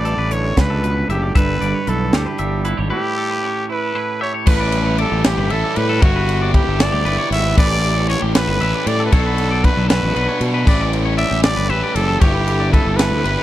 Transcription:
Already playing: A1 A2 D3 G3 D5
0.05 A4, closed hi-hat
0.17 A1 B4
0.31 D3 C#5, closed hi-hat
0.56 C#2 C#3 B4, kick, snare, closed hi-hat
0.70 A4
0.82 B2 B4, closed hi-hat
1.08 F#1 A2 G4 E5, closed hi-hat
1.22 D5
1.34 G1 G2 G3 B4 E5, kick, closed hi-hat
1.61 G1 D5, closed hi-hat
1.74 C#5
1.87 B1 E3 A4 B4, closed hi-hat
2.13 D2 D4 G4 A4, snare, closed hi-hat
2.26 B4
2.38 G1 G2 G3 E5, closed hi-hat
2.65 E4 B4, closed hi-hat
2.77 G#1 G4 C#5
2.90 A2 E4 G4 B4
3.18 A4
3.30 B4
3.43 C#4 C#5
3.69 E4 B4
3.83 A4
3.95 A2 E4 B4
4.21 G4 C#5 E5
4.34 C#5
4.46 A1 A2 E3 G3 C#4 E4 B4, kick, crash
4.60 D5
4.72 ride
4.86 C#5
4.98 A4 D5, ride
5.12 A1 G4
5.24 G4, snare, ride
5.37 G1 B4
5.50 A1 A2 E3 G3 C#4 E4 A4 E5, ride
5.64 D5
5.76 A2 B4, ride
5.89 A4
6.01 G1 G3 B3 E4 F#4 G4 C#5, kick, ride
6.16 B4
6.29 ride
6.42 D5
6.53 G4 B4, kick, ride
6.67 G1 A4
6.80 D5, snare, ride
6.92 D2 G4
7.05 G1 G3 B3 E4 G4 B4, ride
7.19 C#5
7.31 G#1 E5, ride
7.45 B4
7.55 A1 A2 E3 G3 C#4 G4 B4 D5, kick, crash
7.70 D5
7.84 ride
7.97 C#5
8.09 C#5 D5, ride
8.22 A1 G4
8.35 B4, snare, ride
8.47 G1 B4
8.60 A1 A2 E3 G3 C#4 G4 E5, ride
8.75 D5
8.86 A2 D5, ride
9.00 A4
9.06 B4
9.11 B1 B2 F#3 B3 D4 F#4 A4 C#5, kick, ride
9.26 B4
9.38 ride
9.51 D5
9.64 B4, kick, ride
9.77 B1 A4
9.89 B4, snare, ride
10.03 A1 F#4
10.14 B1 B2 F#3 B3 D4 F#4 B4, ride
10.29 C#5
10.41 B2, ride
10.54 B4
10.66 A1 A2 E3 G3 C#4 G4 B4 D5, kick, crash
10.81 D5
10.93 ride
11.05 C#5
11.18 D5 E5, ride
11.31 A1 G4
11.43 D5, snare, ride
11.57 G1 B4
11.69 A1 A2 E3 G3 C#4 G4 B4 E5, ride
11.83 D5
11.95 F#1 A4, ride
12.08 A4
12.20 G1 G3 B3 E4 G4 C#5, kick, ride
12.24 G4
12.34 B4
12.47 ride
12.60 D5
12.72 A4 B4, kick, ride
12.85 G1 A4
12.96 B4, snare, ride
13.11 D2 G4
13.24 G1 G3 B3 E4 G4 B4, ride
13.38 C#5

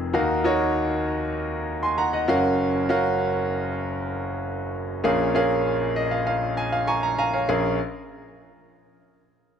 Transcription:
Already playing: F1 F2 A#4
0.13 D#2 D#3 D#4 F#4 A#4 F5
0.44 D#4 F#4 A#4 C#5
1.83 G#5 C6
1.98 F#5 A#5
2.13 D#5 F#5
2.28 F#1 F#2 C#4 F#4 A#4 F5
2.89 C#4 F#4 A#4 F5
5.04 A#1 A#2 C#4 G#4 A#4 F5
5.35 C#4 G#4 A#4 F5
5.96 D#5
6.11 F5
6.27 F5
6.57 G#5
6.72 F5
6.87 G#5 A#5 C#6
7.03 A#5
7.18 F5 G#5 A#5
7.33 C#5 F5
7.49 A#1 C#4 G#4 A#4 F5

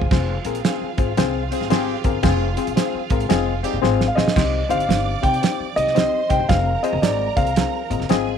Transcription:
0.01 G1, floor tom
0.11 F1 G#3 C4 F4 G#4 C5 F5, kick, snare, crash
0.45 A#1 C4 F4 G#4 A#4, closed hi-hat
0.55 closed hi-hat
0.64 C4 F4 G#4 C5, snare, closed hi-hat
0.81 muted upright bass stroke
0.98 G#1 G#3 C4 F4 G#4 C5, kick, closed hi-hat
1.17 C2 G#3 C4 F4 G#4 C5, snare, closed hi-hat
1.51 C4 F4 G#4 C5, closed hi-hat
1.61 G#1, snare
1.70 G#3 C4 F4 G4 G#4 C5, snare, closed hi-hat
2.04 G1 C4 F4 G#4 A#4, kick, closed hi-hat
2.23 F1 G#3 C4 F4 G#4 C5, kick, snare, closed hi-hat
2.57 C4 F4 G#4 C5, closed hi-hat
2.67 A#1, closed hi-hat
2.76 C4 F4 G#4 C5, snare, closed hi-hat
2.94 muted upright bass stroke
3.10 G#1 G#3 C4 F4 G#4 A#4, kick, closed hi-hat
3.20 closed hi-hat
3.29 F1 G#3 C4 F4 G#4 D#5, snare, closed hi-hat
3.63 C4 D#4 F4 G4 G#4 D5, closed hi-hat
3.73 G1
3.82 G#1 C4 F4 G#4 C5, snare
4.01 snare
4.08 F5
4.15 A#1 C4 F4 G#4 C5 D#5, snare
4.28 snare
4.36 C2 C3 C4 D#4 G4 C5 D5 D6, kick, snare, crash
4.69 G1 C4 D#4 G4 C5 F5, closed hi-hat
4.80 closed hi-hat
4.88 G1 C4 D#4 G4 C5, snare, closed hi-hat
5.22 C3 C4 D#4 G4 C5 G5, kick, closed hi-hat
5.34 closed hi-hat
5.41 C4 D#4 G4 C5, snare, closed hi-hat
5.60 muted upright bass stroke
5.76 C2 C4 D#4 G4 D#5, closed hi-hat
5.87 snare
5.95 C4 D#4 G4 C5 C6, snare, closed hi-hat
6.29 C2 C4 D#4 G4 C5 G5, kick, closed hi-hat
6.39 G1
6.49 F1 C4 F4 G#4 A#4 C5 F5 A#5, kick, snare, closed hi-hat
6.83 C4 F4 G#4 C5 D#5, closed hi-hat
6.93 F1
7.02 G#1 C4 F4 G#4 C5 D5, snare, closed hi-hat
7.36 C2 C4 F4 G#4 C5 F5, kick, closed hi-hat
7.47 closed hi-hat
7.56 C4 F4 G#4 C5, snare, closed hi-hat
7.90 G#1 C4 F4 G#4 D#5, closed hi-hat
8.00 F1, snare
8.09 G#1 C4 F4 G#4 D#5 G#5, snare, closed hi-hat

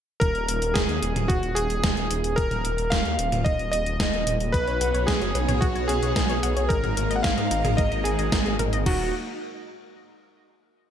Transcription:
0.20 D#1 A#4, kick, closed hi-hat
0.35 D#1, closed hi-hat
0.48 D#1, closed hi-hat
0.62 D#1, closed hi-hat
0.74 D#1 G#4, kick, snare, closed hi-hat
0.89 D#2, closed hi-hat
1.02 D#1, closed hi-hat
1.16 D#1, closed hi-hat, mid tom
1.28 D#1 F#4, kick, closed hi-hat
1.43 D#1, closed hi-hat
1.55 D#1 G#4, closed hi-hat
1.70 D#1, closed hi-hat
1.84 D#1, kick, snare, closed hi-hat
1.97 D#1, closed hi-hat
2.11 D#1, closed hi-hat
2.24 D#1, closed hi-hat
2.36 D#1 A#4, kick, closed hi-hat
2.51 D#1, closed hi-hat, mid tom
2.65 D#1, closed hi-hat
2.78 D#1, closed hi-hat
2.90 D#1 F5, kick, snare, closed hi-hat
3.05 D#2, closed hi-hat
3.19 D#1, closed hi-hat
3.32 D#1, closed hi-hat, mid tom
3.44 D#1 D#5, kick, closed hi-hat
3.59 D#1, closed hi-hat
3.72 D#1 D#5, closed hi-hat
3.86 D#1, closed hi-hat
4.00 D#1, kick, snare, closed hi-hat
4.13 D#1, closed hi-hat
4.27 D#1, closed hi-hat, mid tom
4.40 D#1, closed hi-hat
4.52 B1 B3 C#4 F#4 B4 C#5, kick, closed hi-hat
4.67 B1 C#5, closed hi-hat
4.81 B1 F#5, closed hi-hat
4.94 B1 C#5, closed hi-hat
5.07 B1 C#4 G#4, kick, snare, closed hi-hat
5.21 F#1 F#4, closed hi-hat
5.35 B1 B4, closed hi-hat
5.48 B1 C#5, closed hi-hat, mid tom
5.61 B1 F#4 F#5, kick, closed hi-hat
5.75 B1 C#5, closed hi-hat
5.88 B1 C#4 G#4, closed hi-hat
6.03 B1 F#4, closed hi-hat
6.16 B1 B4, kick, snare, closed hi-hat
6.29 B1 C#5, closed hi-hat
6.43 B1 F#5, closed hi-hat
6.57 B1 C#5, closed hi-hat
6.69 G#1 G#3 A#3 D#4 A#4, kick, closed hi-hat
6.84 G#1 G#4, closed hi-hat, mid tom
6.97 G#1 A#4, closed hi-hat
7.11 G#1 D#5, closed hi-hat
7.16 F#5
7.23 G#1 F5 G#5, kick, snare, closed hi-hat
7.38 G#2 D#5, closed hi-hat
7.51 G#1 D#4, closed hi-hat
7.65 G#1 G#4, closed hi-hat, mid tom
7.77 G#1 A#4 D#5, kick, closed hi-hat
7.92 G#1 D#5, closed hi-hat
8.04 G#1 G#4 G#5, closed hi-hat
8.19 G#1 D#5, closed hi-hat
8.32 G#1 D#4, kick, snare, closed hi-hat
8.46 G#1 G#4, closed hi-hat
8.59 G#1 A#4, closed hi-hat, mid tom
8.73 G#1 D#5, closed hi-hat
8.86 D#1 A#3 D#4 F#4 D#5, kick, crash

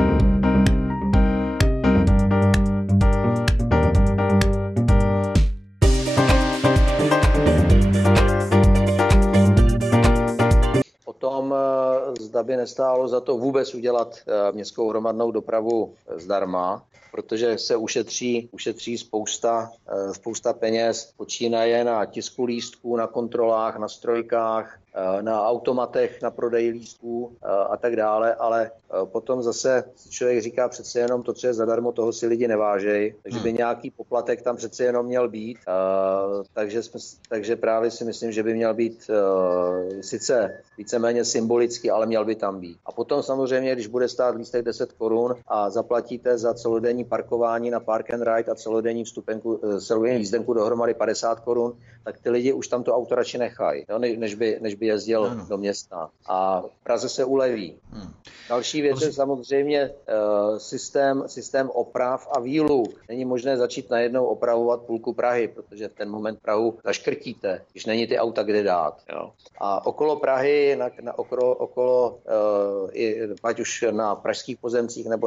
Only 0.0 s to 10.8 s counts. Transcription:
Already playing: C4 D#4 A#4
0.08 D2
0.20 C2, kick
0.43 C4 D#4 A#4
0.55 C2
0.67 C3, finger snap, kick
0.90 A#5
1.02 C2
1.13 C2 C4 D#4 A#4 G5, kick
1.60 C3 D#5, finger snap, kick
1.84 C2 C4 D#4 A#4
1.96 F2
2.07 G2 D4 G4 A#4, kick, closed hi-hat
2.19 closed hi-hat
2.30 D4 G4 A#4
2.42 G2, closed hi-hat
2.54 G3, finger snap, kick, closed hi-hat
2.66 closed hi-hat
2.89 G2, closed hi-hat
3.01 D4 G4 A#4, kick, closed hi-hat
3.13 closed hi-hat
3.24 A#2
3.36 closed hi-hat
3.48 finger snap, kick, closed hi-hat
3.59 A#2, closed hi-hat
3.71 D#2 D4 G4 A#4
3.83 F2, closed hi-hat
3.94 G2 D4 G4 A#4, kick, closed hi-hat
4.07 closed hi-hat
4.18 D4 G4 A#4
4.30 G2, closed hi-hat
4.41 G3, finger snap, kick, closed hi-hat
4.53 closed hi-hat
4.77 A#2, closed hi-hat
4.88 G2 D4 G4 A#4, kick, closed hi-hat
5.00 closed hi-hat
5.24 closed hi-hat
5.35 kick, snare
5.82 C3 D#4 G4 D5, kick, closed hi-hat, crash, downlifter, shaker
5.94 closed hi-hat, shaker
6.05 D#4 G4 D5, open hi-hat, shaker
6.17 C3 D4 D#4 G4 C5 D5, closed hi-hat, shaker
6.29 C4 D4 D#4 G4 C5 D5, kick, clap, closed hi-hat, shaker
6.41 muted clean electric guitar stroke, closed hi-hat, shaker
6.52 muted clean electric guitar stroke, open hi-hat, shaker
6.64 C3 D4 D#4 G4 C5 D5, closed hi-hat, shaker
6.76 muted clean electric guitar stroke, kick, closed hi-hat, shaker
6.87 D#4 G4 D5, closed hi-hat, shaker
6.99 D3 D#4 G4 D5, open hi-hat, shaker
7.11 D4 D#4 G4 C5, muted clean electric guitar stroke, closed hi-hat, shaker
7.23 muted clean electric guitar stroke, kick, clap, closed hi-hat, shaker
7.34 D3, muted clean electric guitar stroke, closed hi-hat, shaker
7.46 D#2 D#4 G4 D5, open hi-hat, shaker
7.58 F2, muted clean electric guitar stroke, closed hi-hat, shaker
7.69 G2 F4 A#4 D5, kick, closed hi-hat, shaker
7.82 closed hi-hat, shaker
7.93 F4 A#4 D5, open hi-hat, shaker
8.05 G2 D4 F4 G4 A#4 D5, closed hi-hat, shaker
8.16 G3 D4 F4 G4 A#4 C5 D5, kick, clap, closed hi-hat, shaker
8.28 muted clean electric guitar stroke, closed hi-hat, shaker
8.40 muted clean electric guitar stroke, open hi-hat, shaker
8.51 G2 D4 F4 G4 A#4 D5, closed hi-hat, shaker
8.63 G2, muted clean electric guitar stroke, kick, closed hi-hat, shaker
8.75 F4 A#4 D5, closed hi-hat, shaker
8.87 F4 A#4 D5, open hi-hat, shaker
8.98 D4 F4 G4 A#4, muted clean electric guitar stroke, closed hi-hat, shaker
9.10 G3, muted clean electric guitar stroke, kick, clap, closed hi-hat, shaker
9.22 muted clean electric guitar stroke, closed hi-hat, shaker
9.33 G2 F4 A#4 D5, open hi-hat, shaker
9.45 G#2, muted clean electric guitar stroke, closed hi-hat, shaker
9.57 A#2 F4 G4 D5, kick, closed hi-hat, shaker
9.69 closed hi-hat, shaker
9.80 F4 G4 D5, open hi-hat, shaker
9.92 A#2 D4 F4 G4 A#4 D5, closed hi-hat, shaker
10.04 A#3 D4 F4 G4 A#4 D5, kick, clap, closed hi-hat, shaker
10.15 muted clean electric guitar stroke, closed hi-hat, shaker
10.27 muted clean electric guitar stroke, open hi-hat, shaker
10.39 A#2 D4 F4 G4 A#4 D5, closed hi-hat, shaker
10.51 muted clean electric guitar stroke, kick, closed hi-hat, shaker
10.62 F4 G4 D5, closed hi-hat, shaker
10.74 C3 F4 G4 D5, open hi-hat, shaker

